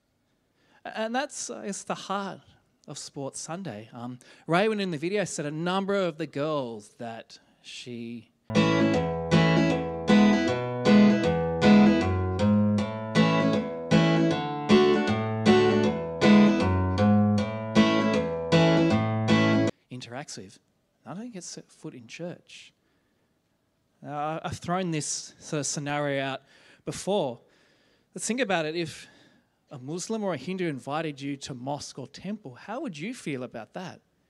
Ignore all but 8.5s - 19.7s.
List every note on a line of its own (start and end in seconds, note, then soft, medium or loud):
8.50 8.90 A2 medium
8.55 8.79 E3 medium
8.55 8.79 A3 medium
8.55 8.79 C#4 loud
8.55 8.78 E4 loud
8.80 8.94 C#4 medium
8.80 8.93 E4 medium
8.94 9.68 E2 medium
9.31 9.55 E3 loud
9.31 9.56 A3 loud
9.31 9.56 C#4 loud
9.31 9.55 E4 loud
9.56 9.70 C#4 medium
9.56 9.70 E4 medium
9.70 10.44 E2 medium
10.08 10.32 D3 medium
10.08 10.32 G#3 medium
10.08 10.32 B3 loud
10.08 10.32 E4 loud
10.33 10.47 B3 medium
10.33 10.46 E4 medium
10.48 11.21 B2 medium
10.85 11.09 D3 medium
10.85 11.09 G#3 medium
10.85 11.10 B3 loud
10.85 11.09 E4 loud
11.10 11.24 B3 soft
11.10 11.23 E4 medium
11.23 11.98 E2 medium
11.62 11.86 D3 medium
11.62 11.86 G#3 medium
11.62 11.86 B3 medium
11.62 11.85 E4 loud
11.86 12.01 B3 soft
11.86 12.00 E4 medium
12.01 12.38 F#2 medium
12.39 12.76 G#2 medium
12.78 13.52 A2 medium
13.15 13.39 E3 medium
13.15 13.39 A3 medium
13.15 13.39 C#4 loud
13.15 13.39 E4 medium
13.40 13.55 C#4 medium
13.40 13.54 E4 medium
13.53 14.28 E2 medium
13.91 14.15 E3 loud
13.91 14.16 A3 medium
13.91 14.16 C#4 medium
13.91 14.15 E4 medium
14.16 14.31 C#4 soft
14.16 14.30 E4 medium
14.31 14.68 D3 medium
14.69 14.93 D3 medium
14.69 14.93 A3 loud
14.69 14.94 D4 medium
14.69 14.92 F#4 medium
14.93 15.08 D4 medium
14.93 15.07 F#4 medium
15.07 15.82 A2 loud
15.46 15.70 D3 loud
15.46 15.70 A3 loud
15.46 15.70 D4 loud
15.46 15.69 F#4 loud
15.70 15.84 D4 soft
15.70 15.83 F#4 medium
15.83 16.58 E2 medium
16.21 16.46 D3 medium
16.21 16.46 G#3 loud
16.21 16.46 B3 medium
16.21 16.45 E4 loud
16.46 16.61 B3 medium
16.46 16.60 E4 medium
16.60 16.97 F#2 medium
16.98 17.35 G#2 medium
17.38 18.11 A2 medium
17.75 17.99 E3 medium
17.75 17.99 A3 loud
17.75 18.00 C#4 medium
17.75 17.99 E4 loud
18.00 18.14 C#4 medium
18.00 18.13 E4 medium
18.13 18.87 E2 medium
18.52 18.76 E3 loud
18.52 18.76 A3 loud
18.52 18.76 C#4 loud
18.52 18.76 E4 loud
18.77 18.91 C#4 medium
18.77 18.90 E4 medium
18.90 19.64 A2 medium
19.28 19.52 E3 medium
19.28 19.52 A3 medium
19.28 19.52 C#4 loud
19.28 19.51 E4 loud
19.53 19.67 C#4 soft
19.53 19.66 E4 medium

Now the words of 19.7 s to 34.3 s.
interacts with, I don't get set foot in church. Uh, I've thrown this sort of scenario out before. Let's think about it. If a Muslim or a Hindu invited you to mosque or temple, how would you feel about that?